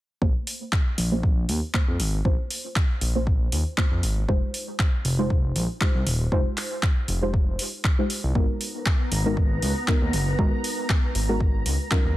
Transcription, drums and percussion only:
0.22 kick
0.47 open hi-hat
0.73 kick, clap
0.98 open hi-hat
1.23 kick
1.49 open hi-hat
1.74 kick, clap
2.00 open hi-hat
2.25 kick
2.51 open hi-hat
2.76 kick, clap
3.01 open hi-hat
3.27 kick
3.52 open hi-hat
3.78 kick, clap
4.03 open hi-hat
4.29 kick
4.54 open hi-hat
4.79 kick, clap
5.05 open hi-hat
5.30 kick
5.56 open hi-hat
5.81 kick, clap
6.07 open hi-hat
6.32 kick
6.57 clap, open hi-hat
6.83 kick, clap
7.08 open hi-hat
7.34 kick
7.59 open hi-hat
7.84 kick, clap
8.10 open hi-hat
8.35 kick
8.61 open hi-hat
8.86 kick, clap
9.12 open hi-hat
9.37 kick
9.62 open hi-hat
9.88 kick, clap
10.13 open hi-hat
10.39 kick
10.64 open hi-hat
10.90 kick, clap
11.15 open hi-hat
11.40 kick
11.66 open hi-hat
11.91 kick, clap

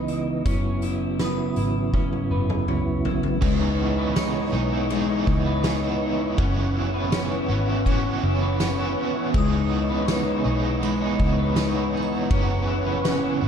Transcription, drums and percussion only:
0.08 closed hi-hat
0.46 kick, closed hi-hat
0.82 closed hi-hat
1.19 snare, closed hi-hat
1.56 closed hi-hat
1.94 kick, high tom
2.13 high tom
2.50 mid tom
2.68 mid tom
3.05 floor tom
3.23 floor tom
3.42 kick, crash
4.16 snare, ride, tambourine
4.90 ride
5.27 kick
5.64 snare, ride, tambourine
6.38 kick, ride
7.12 snare, ride, tambourine
7.86 kick, ride
8.60 snare, ride, tambourine
9.34 kick, ride
10.08 snare, ride, tambourine
10.83 ride
11.20 kick
11.56 snare, ride, tambourine
12.30 kick, ride
13.05 snare, ride, tambourine

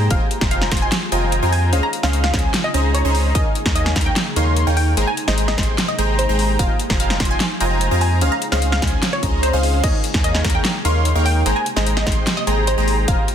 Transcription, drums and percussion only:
0.11 kick, closed hi-hat
0.31 closed hi-hat
0.41 kick, snare
0.51 closed hi-hat
0.62 snare
0.71 kick, snare, closed hi-hat
0.77 closed hi-hat
0.92 snare, closed hi-hat
1.12 closed hi-hat
1.32 closed hi-hat
1.52 open hi-hat
1.73 closed hi-hat
1.93 closed hi-hat
2.03 snare
2.13 closed hi-hat
2.24 snare
2.34 kick, snare, closed hi-hat
2.39 closed hi-hat
2.54 snare, closed hi-hat
2.74 closed hi-hat
2.95 closed hi-hat
3.15 open hi-hat
3.35 kick, closed hi-hat
3.55 closed hi-hat
3.66 kick, snare
3.76 closed hi-hat
3.86 snare
3.96 kick, snare, closed hi-hat
4.01 closed hi-hat
4.16 snare, closed hi-hat
4.36 closed hi-hat
4.56 closed hi-hat
4.77 open hi-hat
4.97 closed hi-hat
5.17 closed hi-hat
5.28 snare
5.38 closed hi-hat
5.48 snare
5.58 kick, snare, closed hi-hat
5.63 closed hi-hat
5.78 snare, closed hi-hat
5.99 closed hi-hat
6.19 closed hi-hat
6.39 open hi-hat
6.59 kick, closed hi-hat
6.79 closed hi-hat
6.90 kick, snare
7.00 closed hi-hat
7.10 snare
7.20 kick, snare, closed hi-hat
7.25 closed hi-hat
7.40 snare, closed hi-hat
7.60 closed hi-hat
7.81 closed hi-hat
8.01 open hi-hat
8.21 closed hi-hat
8.42 closed hi-hat
8.52 snare
8.62 closed hi-hat
8.72 snare
8.82 kick, snare, closed hi-hat
8.87 closed hi-hat
9.03 snare, closed hi-hat
9.23 kick, closed hi-hat
9.43 closed hi-hat
9.63 open hi-hat
9.84 kick, closed hi-hat, crash
10.04 closed hi-hat
10.14 kick, snare
10.24 closed hi-hat
10.35 snare
10.44 kick, snare, closed hi-hat
10.50 closed hi-hat
10.65 snare, closed hi-hat
10.85 closed hi-hat
11.05 closed hi-hat
11.26 open hi-hat
11.46 closed hi-hat
11.66 closed hi-hat
11.77 snare
11.87 closed hi-hat
11.97 snare
12.07 kick, snare, closed hi-hat
12.12 closed hi-hat
12.27 snare, closed hi-hat
12.47 closed hi-hat
12.67 closed hi-hat
12.88 open hi-hat
13.08 kick, closed hi-hat
13.28 closed hi-hat

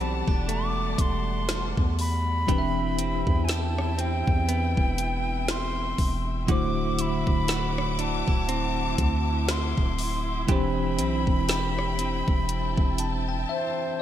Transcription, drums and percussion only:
0.28 kick
0.49 closed hi-hat
0.98 kick, closed hi-hat
1.49 snare, closed hi-hat
1.77 kick
1.99 open hi-hat
2.48 kick, closed hi-hat
2.99 closed hi-hat
3.27 kick
3.49 snare, closed hi-hat
3.78 cross-stick
3.99 closed hi-hat
4.28 kick
4.49 closed hi-hat
4.77 kick
4.98 closed hi-hat
5.48 snare, closed hi-hat
5.98 kick, open hi-hat
6.48 kick, closed hi-hat
6.99 closed hi-hat
7.27 kick
7.48 snare, closed hi-hat
7.78 cross-stick
7.99 closed hi-hat
8.28 kick
8.49 closed hi-hat
8.98 kick, closed hi-hat
9.49 snare, closed hi-hat
9.78 kick
9.98 open hi-hat
10.48 kick, closed hi-hat
10.99 closed hi-hat
11.27 kick
11.49 snare, closed hi-hat
11.79 cross-stick
11.99 closed hi-hat
12.28 kick
12.49 closed hi-hat
12.78 kick
12.98 closed hi-hat

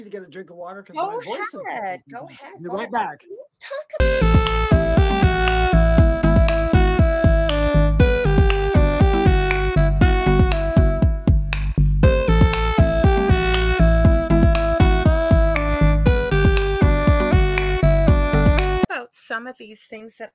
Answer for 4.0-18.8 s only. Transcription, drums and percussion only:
4.34 kick
4.47 finger snap
4.72 kick
4.97 kick
5.23 kick
5.48 finger snap
5.98 kick
6.36 kick
6.48 finger snap
6.73 kick
6.99 kick
7.24 kick
7.49 finger snap
8.00 kick
8.38 kick
8.50 finger snap
8.75 kick
9.01 kick
9.26 kick
9.51 finger snap
10.01 kick
10.39 kick
10.52 finger snap
10.77 kick
11.02 kick
11.27 kick
11.53 finger snap
12.03 kick
12.41 kick
12.54 finger snap
12.78 kick
13.04 kick
13.29 kick
13.54 finger snap
14.05 kick
14.43 kick
14.55 finger snap
14.80 kick
15.06 kick
15.31 kick
15.56 finger snap
16.07 kick
16.45 kick
16.57 finger snap
16.82 kick
17.07 kick
17.32 kick
17.58 finger snap
18.08 kick
18.46 kick
18.59 finger snap

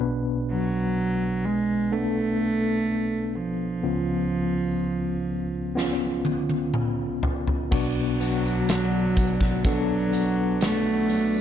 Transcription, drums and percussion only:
5.77 snare
6.25 high tom
6.49 high tom
6.74 mid tom
7.23 floor tom
7.47 floor tom
7.72 kick, crash, tambourine
8.21 closed hi-hat, tambourine
8.45 tambourine
8.69 snare, closed hi-hat, tambourine
9.16 kick, closed hi-hat, tambourine
9.41 kick, snare
9.65 kick, closed hi-hat, tambourine
10.13 closed hi-hat, tambourine
10.61 snare, closed hi-hat, tambourine
11.09 closed hi-hat, tambourine
11.34 tambourine

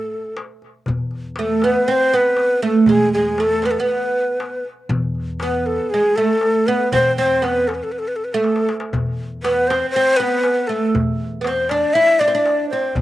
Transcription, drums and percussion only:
0.12 darbuka ka
0.24 darbuka ka
0.37 darbuka tek
0.62 darbuka ka
0.86 darbuka dum
0.98 darbuka ka
1.11 darbuka ka
1.36 darbuka tek
1.62 darbuka tek
2.24 darbuka ka
2.37 darbuka tek
2.62 darbuka ka
2.86 darbuka dum
3.38 darbuka tek
3.64 darbuka tek
3.76 darbuka ka
3.88 darbuka ka
4.28 darbuka ka
4.40 darbuka tek
4.65 darbuka ka
4.90 darbuka dum
5.02 darbuka ka
5.15 darbuka ka
5.40 darbuka tek
5.78 darbuka ka
5.89 darbuka ka
6.29 darbuka ka
6.41 darbuka tek
6.67 darbuka ka
6.92 darbuka dum
7.18 darbuka ka
7.32 darbuka ka
7.44 darbuka tek
7.69 darbuka tek
7.82 darbuka ka
8.19 darbuka ka
8.32 darbuka ka
8.44 darbuka tek
8.56 darbuka ka
8.69 darbuka tek
8.80 darbuka ka
8.93 darbuka dum
9.06 darbuka ka
9.19 darbuka ka
9.44 darbuka tek
9.70 darbuka tek
9.82 darbuka ka
9.95 darbuka ka
10.33 darbuka ka
10.43 darbuka tek
10.69 darbuka ka
10.95 darbuka dum
11.07 darbuka ka
11.21 darbuka ka
11.44 darbuka tek
11.69 darbuka tek
11.95 darbuka ka
12.46 darbuka tek
12.71 darbuka ka
12.95 darbuka dum

